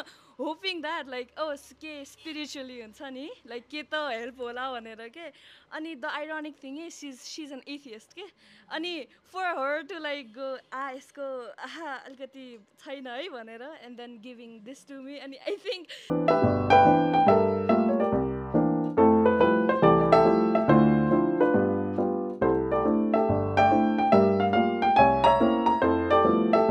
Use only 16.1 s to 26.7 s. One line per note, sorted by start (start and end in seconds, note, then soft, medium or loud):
16.10 16.30 E3 medium
16.10 16.31 B3 soft
16.10 16.31 C4 soft
16.10 16.31 D4 medium
16.10 16.39 E4 medium
16.10 16.29 G4 medium
16.10 16.29 B4 medium
16.10 16.25 D5 medium
16.28 17.11 G4 medium
16.28 16.71 B4 medium
16.28 16.70 E5 loud
16.42 16.80 G1 medium
16.42 16.80 B2 medium
16.70 17.24 B4 medium
16.70 17.24 E5 medium
16.70 17.11 G5 loud
16.85 17.15 E3 medium
16.85 17.15 B3 soft
16.85 17.16 C4 soft
16.85 17.16 D4 medium
17.14 17.28 G5 medium
17.27 17.64 G2 medium
17.27 18.09 A4 medium
17.27 17.99 A#4 medium
17.27 17.68 E5 medium
17.69 18.00 G3 medium
17.69 18.00 A3 soft
17.69 18.00 A#3 soft
17.69 18.00 F4 medium
17.69 17.88 E5 medium
17.89 17.99 C#5 medium
18.00 18.81 G4 medium
18.00 18.81 A#4 medium
18.00 18.51 D5 medium
18.12 18.49 C2 medium
18.54 18.85 E3 medium
18.54 18.85 A#3 medium
18.54 18.85 C4 soft
18.54 18.85 D4 medium
18.97 19.34 F2 medium
18.97 19.35 A3 medium
18.97 19.80 C4 medium
18.97 19.39 E4 medium
18.97 19.28 A4 medium
19.26 19.39 B4 medium
19.40 19.70 F3 medium
19.40 19.70 G3 medium
19.40 19.71 A3 soft
19.40 19.71 E4 medium
19.40 19.70 B4 medium
19.69 19.82 C5 medium
19.82 20.20 C2 medium
19.82 20.20 E3 medium
19.82 20.10 G4 medium
19.82 20.11 A4 medium
19.82 19.99 D5 medium
20.01 20.11 D5 medium
20.12 20.65 G4 medium
20.12 20.65 A4 medium
20.12 20.52 E5 loud
20.25 20.56 F3 medium
20.25 20.56 G3 medium
20.25 20.56 A3 medium
20.25 20.56 E4 medium
20.55 20.69 E5 medium
20.68 21.05 D2 medium
20.68 21.06 D3 medium
20.68 21.11 E4 medium
20.68 21.39 F4 medium
20.68 21.37 C5 medium
21.11 21.42 F3 medium
21.11 21.42 C4 soft
21.11 21.39 D4 soft
21.11 21.42 E4 medium
21.40 22.24 D4 medium
21.40 21.97 F4 medium
21.40 21.94 B4 medium
21.54 21.92 G2 medium
21.54 21.92 B3 medium
21.98 22.29 G3 medium
21.98 22.29 B3 soft
21.98 22.29 F4 medium
22.41 22.79 C2 medium
22.41 22.84 E4 medium
22.41 22.71 A4 medium
22.41 22.49 C5 medium
22.71 23.14 G4 medium
22.71 23.14 A4 medium
22.71 23.12 D5 medium
22.84 23.15 A3 medium
22.84 23.16 C4 soft
22.84 23.16 D4 soft
22.84 23.16 E4 medium
23.14 23.96 G4 medium
23.14 23.96 A4 medium
23.14 23.54 E5 medium
23.29 23.66 G1 medium
23.57 24.10 D5 medium
23.57 24.10 E5 medium
23.57 23.97 G5 loud
23.70 24.01 A3 medium
23.70 24.01 C4 medium
23.70 24.01 D4 medium
23.70 24.01 E4 medium
23.98 24.12 G5 medium
24.12 24.50 G2 medium
24.12 24.50 G3 medium
24.12 24.94 A#4 medium
24.12 24.42 E5 loud
24.40 24.45 F5 medium
24.53 24.85 G3 medium
24.53 24.86 A#3 soft
24.53 24.86 F4 medium
24.53 24.84 F5 loud
24.82 24.97 G5 loud
24.96 25.35 C2 medium
24.96 25.24 C#5 medium
24.96 25.25 E5 medium
24.96 25.24 G#5 loud
25.24 25.78 C#5 medium
25.24 25.79 E5 medium
25.24 25.65 A#5 loud
25.40 25.70 A#3 medium
25.40 25.70 C4 medium
25.40 25.70 C#4 soft
25.40 25.70 E4 medium
25.66 25.80 A#5 medium
25.82 26.20 F2 medium
25.82 26.25 E4 medium
25.82 26.11 A4 medium
25.82 26.12 C5 medium
26.10 26.53 G4 medium
26.10 26.53 A4 medium
26.10 26.51 D5 loud
26.25 26.55 F3 medium
26.25 26.55 G3 soft
26.25 26.56 A3 medium
26.25 26.56 B3 medium
26.25 26.56 E4 medium
26.53 26.71 G4 medium
26.53 26.71 A4 medium
26.53 26.71 E5 loud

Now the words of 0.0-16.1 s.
होपिङ द्याट लाइक ओ के स्पिरिचुअली हुन्छ नि? लाइक के त हेल्प होला भनेर के? अनि the ironic thing is she's she's an atheist के? अनि for her to like go आ यसको आहा अलिकति छैन है भनेर and then giving this to me अनि I think